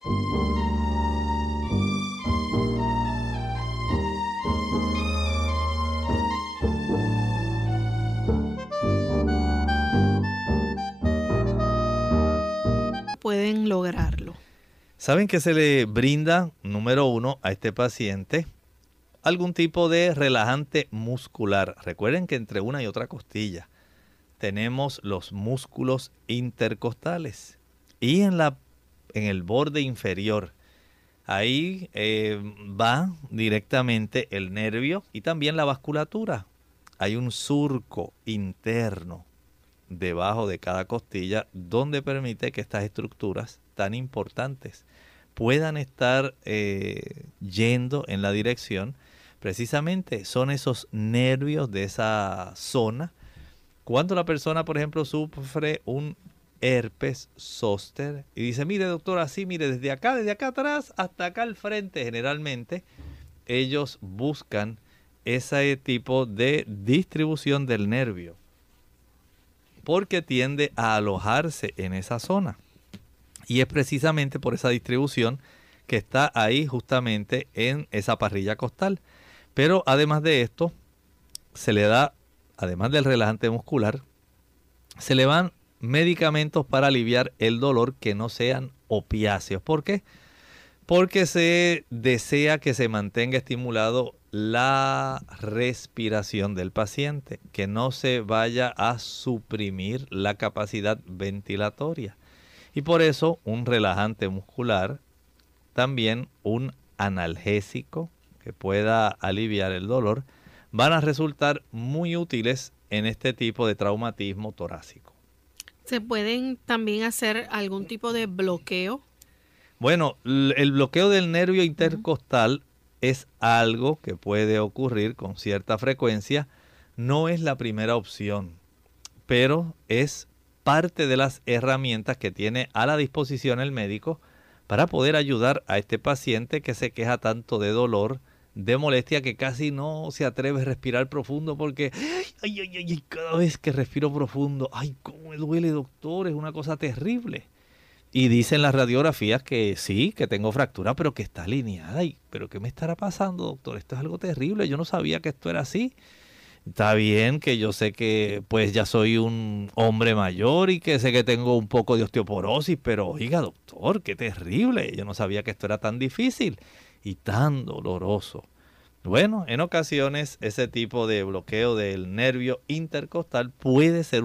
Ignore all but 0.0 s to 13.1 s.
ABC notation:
X:1
M:4/4
L:1/16
Q:1/4=110
K:Gm
V:1 name="Violin section"
c'4 b8 d'4 | c'4 b2 a2 g2 c'2 b4 | c'4 e'2 d'2 c'4 b2 c'2 | a8 ^f6 z2 |
z16 | z16 |]
V:2 name="Bandoneon"
z16 | z16 | z16 | z12 z2 c d- |
d3 ^f3 g4 a4 g2 | e3 d e8- e2 g _a |]
V:3 name="Upright piano" clef=bass
[G,,,G,,D,G,B,G]2 [D,,D,G,B,G]8- [D,,D,G,B,G]2 [G,,,G,,D,G,B,G]2 z2 | [E,,E,G,B,G]2 [B,,,B,,E,G,B,G]8- [B,,,B,,E,G,B,G]2 [E,,E,G,B,G]2 z2 | [E,,E,_A,C_A]2 [E,,E,A,CA]8- [E,,E,A,CA]2 [E,,E,A,CA]2 z2 | [D,,D,^F,A,DA]2 [A,,,A,,F,A,DA]8- [A,,,A,,F,A,DA]2 [D,,D,F,A,DA]2 z2 |
[G,,,G,,D,G,B,G]2 [D,,D,G,B,G]6 [G,,,G,,D,G,B,G]2 z2 [D,,D,G,B,G]2 z2 | [E,,E,G,B,G]2 [B,,,B,,E,G,B,G]6 [E,,E,G,B,G]2 z2 [B,,,B,,E,G,B,G]2 z2 |]
V:4 name="Double bass" clef=bass
G,,,2 D,,8- D,,2 G,,,2 z2 | E,,2 B,,,8- B,,,2 E,,2 z2 | E,,2 E,,8- E,,2 E,,2 z2 | D,,2 A,,,8- A,,,2 D,,2 z2 |
G,,,2 D,,6 G,,,2 z2 D,,2 z2 | E,,2 B,,,6 E,,2 z2 B,,,2 z2 |]